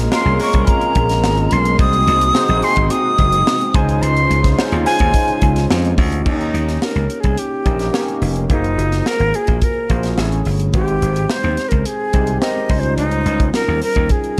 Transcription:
Already playing: tine electric piano G#3 A#3 C#4 F4 A#4, string section G#3 A#3 C#4
0.12 tine electric piano G#3 A#3 C#4 F4 A#4, flute C6, snare
0.25 slap bass C2
0.39 tine electric piano G#3 A#3 C4 F4 A#4, flute C#6, open hi-hat
0.47 tine electric piano C#4
0.53 slap bass C2, kick, closed hi-hat
0.67 flute A#5, kick, closed hi-hat
0.81 closed hi-hat
0.95 slap bass A#1, kick, closed hi-hat
1.09 snare, closed hi-hat
1.24 slap bass G#1, snare
1.37 closed hi-hat
1.51 slap bass B1, flute C6, closed hi-hat
1.65 closed hi-hat
1.78 slap bass C2, string section C3 F#4, tine electric piano G#3 C4 D#4 F#4 C5, flute D#6, kick, closed hi-hat
1.93 closed hi-hat
2.07 slap bass C2, closed hi-hat
2.21 closed hi-hat
2.35 tine electric piano G#3 C4 D#4 F#4 C5, snare
2.48 slap bass A#1, closed hi-hat
2.62 tine electric piano G#3 C4 D#4 F#4 G#4, flute C6, open hi-hat
2.76 slap bass G#1, kick, closed hi-hat
2.90 flute D#6, closed hi-hat
3.18 slap bass F#1, kick, closed hi-hat
3.32 closed hi-hat
3.47 snare
3.61 closed hi-hat
3.74 slap bass C#2, string section C#3 D#4 F4 C5, tine electric piano G#3 C#4 D#4 F4 C5, flute G#5, kick, closed hi-hat
3.89 closed hi-hat
4.02 slap bass C#2, flute C6, closed hi-hat
4.17 closed hi-hat
4.30 slap bass C#2, closed hi-hat
4.44 kick, snare, closed hi-hat
4.58 tine electric piano G#3 C#4 D#4 F4 C5, snare
4.72 slap bass D#2, closed hi-hat
4.85 tine electric piano G#3 C#4 D#4 F4 C5, flute G#5, snare, open hi-hat
4.99 slap bass D#2, kick, closed hi-hat
5.14 kick, closed hi-hat
5.28 closed hi-hat
5.42 slap bass C#2, kick, closed hi-hat
5.56 snare, closed hi-hat
5.70 slap bass F2, snare
5.85 closed hi-hat
5.98 slap bass D2, kick, open hi-hat
6.12 closed hi-hat
6.25 slap bass D#2, tine electric piano A#3 C#4 D#4 G4 C#5, flute D#4, kick, crash
6.41 closed hi-hat
6.54 slap bass D#2, closed hi-hat
6.68 snare, closed hi-hat
6.82 flute A#4, snare
6.95 slap bass C#2, closed hi-hat
7.10 closed hi-hat
7.20 slap bass C2, flute G#4, kick, closed hi-hat
7.38 flute G4, closed hi-hat
7.65 slap bass A#1, tine electric piano A#3 C#4 D#4 G4 D#5, kick, closed hi-hat
7.79 snare, closed hi-hat
7.93 tine electric piano A#3 C#4 D#4 G4 C#5, snare
8.08 closed hi-hat
8.21 slap bass F1, open hi-hat
8.36 closed hi-hat
8.49 slap bass F#1, tine electric piano A#3 F4 F#4 G#4 C5, flute D#4, kick, closed hi-hat
8.64 closed hi-hat
8.78 slap bass F#1, closed hi-hat
8.92 snare, closed hi-hat
9.06 flute A#4, snare
9.20 slap bass G#1, closed hi-hat
9.34 flute G#4, closed hi-hat
9.47 slap bass A#1, kick, closed hi-hat
9.62 flute A#4, kick, closed hi-hat
9.89 slap bass A#1, tine electric piano A#3 F4 F#4 G#4 C5, kick, closed hi-hat
10.03 snare, closed hi-hat
10.17 slap bass A1, tine electric piano A3 C#4 E4 G#4 C#5, snare
10.32 closed hi-hat
10.45 slap bass G1, open hi-hat
10.60 closed hi-hat
10.73 slap bass G#1, tine electric piano G#3 C4 D#4 G4 B4, flute G4, kick, closed hi-hat
10.81 tine electric piano C5
10.88 closed hi-hat
11.02 slap bass G#1, closed hi-hat
11.16 closed hi-hat
11.29 flute C5, snare
11.43 slap bass D#2, closed hi-hat
11.57 snare, closed hi-hat
11.69 slap bass C#2, flute A#4, kick, closed hi-hat
11.85 flute G#4, closed hi-hat
12.13 slap bass C2, tine electric piano G#3 C4 D#4 G4 C5, kick, closed hi-hat
12.27 closed hi-hat
12.41 tine electric piano G#3 C4 D#4 G4 A#4, flute D#5, snare
12.69 slap bass C#2, tine electric piano G3 C#4 D#4 F4 C5, kick, open hi-hat
12.80 flute C5, closed hi-hat
12.97 slap bass C#2, flute D#4, closed hi-hat
13.11 closed hi-hat
13.26 slap bass C#2, closed hi-hat
13.40 kick, closed hi-hat
13.54 flute A#4, snare
13.68 slap bass D#2
13.82 flute A#4, open hi-hat
13.95 slap bass D#2, kick, closed hi-hat
14.09 flute G#4, kick, closed hi-hat
14.24 closed hi-hat

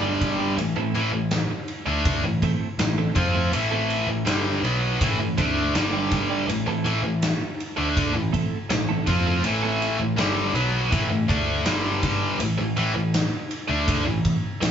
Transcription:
Already playing: picked electric bass G1, distorted electric guitar G2 D3 G3
0.02 clean electric guitar G3 D4 G4 D5
0.21 kick, snare, ride
0.39 clean electric guitar G3 D4 G4 D5
0.58 picked electric bass A1, distorted electric guitar A2 E3, ride
0.75 picked electric bass A1, distorted electric guitar A2 E3, clean electric guitar A3 C4 E4 A4
0.94 picked electric bass A1, distorted electric guitar A2 E3, ride
1.12 picked electric bass A1, distorted electric guitar A2 E3
1.31 muted clean electric guitar stroke, snare, ride
1.51 muted clean electric guitar stroke
1.68 ride
1.86 picked electric bass D2, distorted electric guitar D3 A3 D4
2.05 kick, ride
2.24 picked electric bass A1, distorted electric guitar A2 E3, muted clean electric guitar stroke
2.42 clean electric guitar A3 C4 E4 A4, kick, ride
2.78 picked electric bass A1, distorted electric guitar A2 E3, muted clean electric guitar stroke, snare, ride
2.98 clean electric guitar A3 C4 E4 A4
3.15 picked electric bass F2, distorted electric guitar F3 C4 F4, kick, ride
3.35 clean electric guitar A3 C4 E4 A4
3.52 picked electric bass A1, distorted electric guitar A2 E3 A3, ride
3.71 clean electric guitar A3 C4 E4 A4
3.90 ride
4.07 picked electric bass A1, distorted electric guitar A2 E3
4.25 picked electric bass G1, distorted electric guitar G2 D3 G3, muted clean electric guitar stroke, snare, ride
4.45 muted clean electric guitar stroke
4.63 picked electric bass B1, distorted electric guitar B2 F#3 B3, ride
5.01 picked electric bass A1, distorted electric guitar A2 E3, kick, ride
5.19 picked electric bass A1, distorted electric guitar A2 E3, muted clean electric guitar stroke
5.38 picked electric bass D2, distorted electric guitar D3 A3 D4, clean electric guitar A3 C4 E4 A4, kick, ride
5.74 picked electric bass G1, distorted electric guitar G2 D3 G3, muted clean electric guitar stroke, snare, ride
5.93 clean electric guitar G3 D4 G4 D5
6.11 kick, ride
6.30 clean electric guitar G3 D4 G4 D5
6.48 picked electric bass A1, distorted electric guitar A2 E3, ride
6.66 picked electric bass A1, distorted electric guitar A2 E3, clean electric guitar A3 C4 E4 A4
6.84 picked electric bass A1, distorted electric guitar A2 E3, ride
7.03 picked electric bass A1, distorted electric guitar A2 E3
7.22 muted clean electric guitar stroke, snare, ride
7.41 muted clean electric guitar stroke
7.60 ride
7.77 picked electric bass D2, distorted electric guitar D3 A3 D4
7.97 kick, ride
8.15 picked electric bass A1, distorted electric guitar A2 E3, muted clean electric guitar stroke
8.33 clean electric guitar A3 C4 E4 A4, kick, ride
8.70 picked electric bass A1, distorted electric guitar A2 E3, muted clean electric guitar stroke, snare, ride
8.89 clean electric guitar A3 C4 E4 A4
9.07 picked electric bass F2, distorted electric guitar F3 C4 F4, kick, ride
9.26 clean electric guitar A3 C4 E4 A4
9.44 picked electric bass A1, distorted electric guitar A2 E3 A3, ride
9.63 clean electric guitar A3 C4 E4 A4
9.82 ride
9.98 picked electric bass A1, distorted electric guitar A2 E3
10.17 picked electric bass G1, distorted electric guitar G2 D3 G3, muted clean electric guitar stroke, snare, ride
10.38 muted clean electric guitar stroke
10.54 picked electric bass B1, distorted electric guitar B2 F#3 B3, ride
10.91 picked electric bass A1, distorted electric guitar A2 E3, kick, ride
11.09 picked electric bass A1, distorted electric guitar A2 E3
11.28 picked electric bass D2, distorted electric guitar D3 A3 D4, kick, ride
11.65 picked electric bass G1, distorted electric guitar G2 D3 G3, snare, ride
12.03 kick, snare, ride
12.39 picked electric bass A1, distorted electric guitar A2 E3, ride
12.58 picked electric bass A1, distorted electric guitar A2 E3
12.77 picked electric bass A1, distorted electric guitar A2 E3, ride
12.95 picked electric bass A1, distorted electric guitar A2 E3
13.14 snare, ride
13.51 ride
13.68 picked electric bass D2, distorted electric guitar D3 A3 D4
13.88 kick, ride
14.06 picked electric bass A1, distorted electric guitar A2 E3
14.25 kick, ride
14.61 picked electric bass A1, distorted electric guitar A2 E3, snare, ride

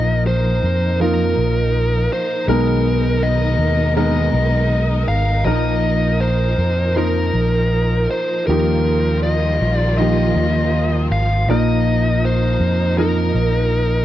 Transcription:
Already playing: fretless electric bass A#1, grand piano A#2 F3 A#3 D#4 A#4, string section F3 D#4 A#4, lead electric guitar D#5
0.27 lead electric guitar C5
0.63 fretless electric bass F2
1.00 grand piano F3 A#3 D#4 F4, lead electric guitar A#4
1.37 fretless electric bass A#1
2.13 lead electric guitar C5
2.48 fretless electric bass B1, string section B2 D#3 G#3, grand piano B2 G#3 B3 D#4 A#4, lead electric guitar A#4
3.23 lead electric guitar D#5
3.58 fretless electric bass D#2
3.96 grand piano G#3 B3 D#4 A#4, lead electric guitar D#5
4.33 fretless electric bass B1
5.08 fretless electric bass G#1, lead electric guitar F5
5.45 fretless electric bass A#1, grand piano A#2 F3 A#3 D#4 A#4, string section F3, lead electric guitar D#5
6.21 lead electric guitar C5
6.58 fretless electric bass F2
6.96 grand piano F3 A#3 D#4 C5, lead electric guitar A#4
7.33 fretless electric bass A#1
8.11 lead electric guitar C5
8.47 fretless electric bass D#2, string section D#3 G3 F4, grand piano F3 A#3 D#4 G4, lead electric guitar A#4
9.23 lead electric guitar D#5
9.61 fretless electric bass A#1
9.77 lead electric guitar D5
9.98 grand piano F3 A#3 D#4 G4, lead electric guitar D#5
10.35 fretless electric bass D#2
11.10 fretless electric bass G#1, lead electric guitar F5
11.48 fretless electric bass A#1, grand piano A#2 F3 A#3 D#4 A#4, string section D#4, lead electric guitar D#5
12.25 lead electric guitar C5
12.60 fretless electric bass F2
12.98 grand piano F3 A#3 D#4 A#4, lead electric guitar A#4
13.34 fretless electric bass A#1

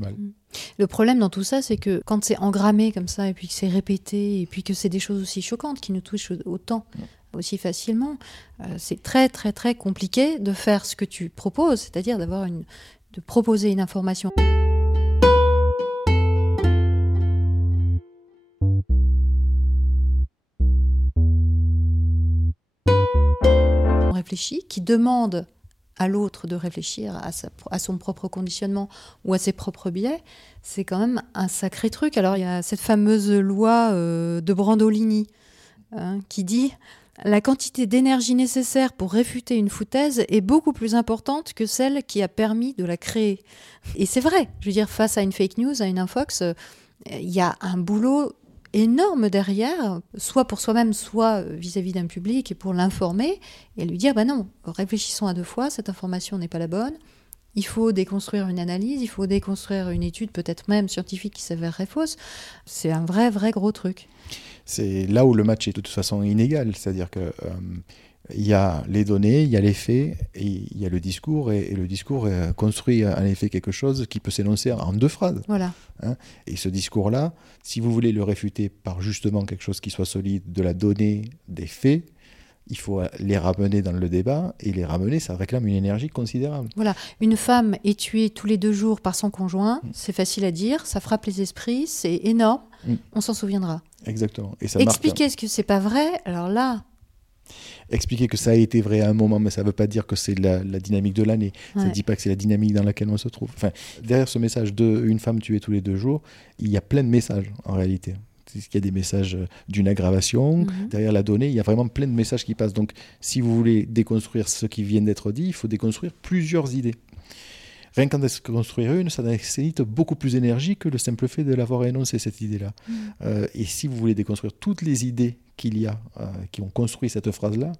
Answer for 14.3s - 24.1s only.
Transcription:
14.36 analog synth bass D2, nylon-string guitar A4
15.22 nylon-string guitar B4
16.06 analog synth bass F2, nylon-string guitar A4
16.58 nylon-string guitar G4
16.63 analog synth bass F2, nylon-string guitar F4
18.61 analog synth bass G2
18.89 analog synth bass C2
20.60 analog synth bass C2
21.16 analog synth bass E2
22.86 analog synth bass G2, nylon-string guitar B4
23.14 analog synth bass D2
23.41 analog synth bass D2, grand piano A3 C4 D4 F4 C5, nylon-string guitar C5
23.85 grand piano A3 C4 D4 F4
23.89 grand piano C5

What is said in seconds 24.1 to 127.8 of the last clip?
réfléchie qui demande à l'autre de réfléchir à, son propre conditionnement ou à ses propres biais, c'est quand même un sacré truc. Alors il y a cette fameuse loi euh, de Brandolini hein, qui dit la quantité d'énergie nécessaire pour réfuter une foutaise est beaucoup plus importante que celle qui a permis de la créer. Et c'est vrai, je veux dire, face à une fake news, à une infox, euh, il y a un boulot énorme derrière, soit pour soi-même, soit euh, vis-à-vis d'un public, et pour l'informer, et lui dire, bah non, réfléchissons à deux fois, cette information n'est pas la bonne, il faut déconstruire une analyse, il faut déconstruire une étude, peut-être même scientifique, qui s'avérerait fausse. C'est un vrai, vrai gros truc. C'est là où le match est de toute façon inégal, c'est-à-dire que euh, il y a les données, il y a les faits, et il y a le discours, et, et le discours euh, construit en effet quelque chose qui peut s'énoncer en deux phrases. Voilà. Et ce discours-là, si vous voulez le réfuter par justement quelque chose qui soit solide, de la donnée, des faits, il faut les ramener dans le débat, et les ramener, ça réclame une énergie considérable. Voilà, une femme est tuée tous les deux jours par son conjoint, c'est facile à dire, ça frappe les esprits, c'est énorme, Mm. on s'en souviendra. Exactement. Et ça marque- Expliquer ce que c'est pas vrai, alors là, expliquer que ça a été vrai à un moment, mais ça ne veut pas dire que c'est la, la dynamique de l'année. Ça ne dit pas que c'est la dynamique dans laquelle on se trouve. Enfin, derrière ce message de une femme tuée tous les deux jours, il y a plein de messages en réalité. Qu'il y a des messages d'une aggravation. Mhm. Derrière la donnée, il y a vraiment plein de messages qui passent. Donc, si vous voulez déconstruire ce qui vient d'être dit, il faut déconstruire plusieurs idées. Rien qu'en déconstruire une, ça nécessite beaucoup plus d'énergie que le simple fait de l'avoir énoncé, cette idée-là. Euh, et si vous voulez déconstruire toutes les idées qu'il y a, euh, qui ont construit cette phrase-là,